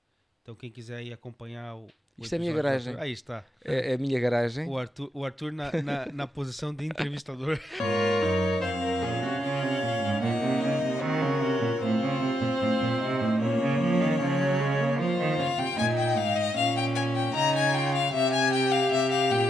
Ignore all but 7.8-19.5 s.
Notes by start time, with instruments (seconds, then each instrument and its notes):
Already playing: violin C#5
7.81 cello G#2, viola F4, violin A#4
8.22 cello F#2, viola D#4
8.61 cello F2, viola C4, violin C5 F5
8.81 violin A#4
9.02 cello A#2, viola C#4, violin G#4
9.22 cello C3, violin F#4
9.42 cello C#3, violin F4 F5
9.62 cello C3
9.82 cello A#2, violin C#4
10.02 cello G#2
10.22 cello A#2, viola A#3, violin D#4 F#5
10.42 cello C3
10.61 cello C#3, violin D#5
10.82 cello C3
11.02 cello D#3, viola C4, violin F#4 A#4
11.22 cello C#3
11.42 cello C3, viola C#4
11.61 cello A#2
11.81 cello A2, viola C4, violin F4 C5
12.01 cello C#3
12.21 cello C3
12.41 cello A#2
12.61 cello A2, violin F4
12.81 cello A#2
13.00 cello C3, violin D#4
13.21 cello A2
13.40 cello A#2, viola A#3, violin C#4 C#5
13.61 cello C#3
13.81 cello F3
14.01 cello D#3
14.20 cello C#3, viola F3
14.40 viola F#3
14.61 viola G#3
14.80 viola A#3
14.99 cello F3, violin F4 C5
15.19 cello D#3
15.39 cello C#3, violin F5
15.58 cello C3, violin G5
15.77 cello A#2, violin D#4 G#5
15.98 violin G5
16.17 cello G#2, violin F5
16.36 violin D#5
16.55 cello A#2, violin C#4 F5
16.77 violin G5
16.95 violin G#5
17.15 violin G5
17.34 cello C#3, violin D#4 A#5
17.55 violin G#5
17.73 violin F4 G5
17.94 violin F5
18.13 cello C3, violin G4 E5
18.32 violin G#5
18.53 violin G5
18.71 violin F5
18.92 cello C3, violin E5
19.11 violin F5
19.31 cello A#2, violin G5